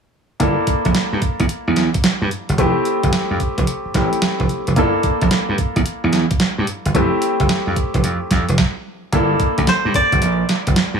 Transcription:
0.40 G1 A#3 D4 E4 A4, kick, closed hi-hat
0.67 kick, closed hi-hat
0.85 A#1, kick, closed hi-hat
0.95 muted slap bass stroke, snare, closed hi-hat
1.12 G2
1.22 kick, closed hi-hat
1.40 E2, kick, closed hi-hat
1.49 muted slap bass stroke, closed hi-hat
1.67 E2
1.76 snare, closed hi-hat
1.94 kick, closed hi-hat
2.04 snare, closed hi-hat
2.21 G2
2.31 closed hi-hat
2.49 G1, closed hi-hat
2.58 F1 A3 C4 E4 G4, kick, closed hi-hat
2.85 closed hi-hat
3.03 G1, kick, closed hi-hat
3.13 muted slap bass stroke, snare, closed hi-hat
3.30 F2
3.40 kick, closed hi-hat
3.58 F1, kick, closed hi-hat
3.67 closed hi-hat
3.85 muted slap bass stroke
3.94 A1 A3 C4 E4 G4, kick, snare, closed hi-hat
4.13 closed hi-hat
4.22 muted slap bass stroke, snare, closed hi-hat
4.40 F1, kick
4.49 closed hi-hat
4.67 F1, closed hi-hat
4.76 G1 A#3 D4 E4 A4, kick, closed hi-hat
5.03 kick, closed hi-hat
5.21 A#1, kick, closed hi-hat
5.31 muted slap bass stroke, snare, closed hi-hat
5.49 G2
5.58 kick, closed hi-hat
5.76 E2, kick, closed hi-hat
5.86 muted slap bass stroke, closed hi-hat
6.04 E2
6.13 snare, closed hi-hat
6.31 kick, closed hi-hat
6.40 snare, closed hi-hat
6.58 G2
6.67 closed hi-hat
6.85 G1, closed hi-hat
6.94 F1 A3 C4 E4 G4, kick, closed hi-hat
7.22 closed hi-hat
7.40 G1, kick, closed hi-hat
7.49 snare, closed hi-hat
7.67 F2
7.76 kick, closed hi-hat
7.94 F1, kick, closed hi-hat
8.03 F2, closed hi-hat
8.31 F2, kick, snare, closed hi-hat
8.49 F1, closed hi-hat
8.58 kick, snare
9.12 G1 A#3 D4 E4 A4, kick, closed hi-hat
9.40 kick, closed hi-hat
9.58 D2, kick, closed hi-hat
9.67 C5, muted slap bass stroke, snare, closed hi-hat
9.85 G2
9.94 D5, kick, closed hi-hat
10.12 G1, kick, closed hi-hat
10.22 A#1, closed hi-hat
10.49 snare, closed hi-hat
10.67 G1, kick, closed hi-hat
10.76 snare, closed hi-hat
10.94 G2

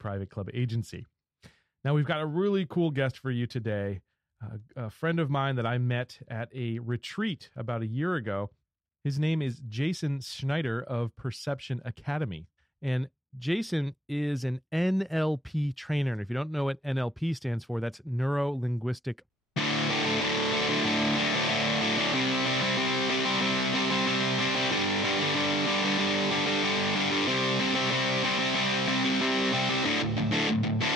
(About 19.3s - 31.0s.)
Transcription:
19.57 D2 A2 D3
19.90 D2 A2 D3
20.05 D2 A2 D3
20.20 D2 A2 D3
20.52 D2 A2 D3
20.69 D2 A2 D3
20.85 D2 A2 D3
21.16 D2 A2 D3
21.34 D2 A2 D3
21.49 D2 A2 D3
21.81 D2 A2 D3
21.97 D2 A2 D3
22.14 C3 G3 C4
22.45 C3 G3 C4
22.61 C3 G3 C4
22.77 C3 G3 C4
23.10 C3 G3 C4
23.25 C3 G3 C4
23.41 C3 G3 C4
23.74 C3 G3 C4
23.90 C3 G3 C4
24.06 C3 G3 C4
24.39 C3 G3 C4
24.56 C3 G3 C4
24.72 G2 D3 G3
25.04 G2 D3 G3
25.21 G2 D3 G3
25.35 G2 D3 G3
25.66 G2 D3 G3
25.83 G2 D3 G3
25.99 G2 D3 G3
26.31 G2 D3 G3
26.46 G2 D3 G3
26.63 G2 D3 G3
26.95 G2 D3 G3
27.11 G2 D3 G3
27.28 C3 G3 C4
27.60 C3 G3 C4
27.75 C3 G3 C4
27.90 C3 G3 C4
28.23 C3 G3 C4
28.39 C3 G3 C4
28.55 C3 G3 C4
28.87 C3 G3 C4
29.04 C3 G3 C4
29.21 C3 G3 C4
29.53 C3 G3 C4
29.70 C3 G3 C4
29.84 D2 A2 D3
30.01 D2 A2
30.17 D2 A2
30.31 D2 A2 D3
30.49 D2 A2
30.63 D2 A2
30.81 D2 A2 D3

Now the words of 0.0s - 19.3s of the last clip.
private club agency. Now, we've got a really cool guest for you today. A, friend of mine that I met at a retreat about a year ago. His name is Jason Schneider of Perception Academy. And Jason is an NLP trainer. And if you don't know what NLP stands for, that's neuro linguistic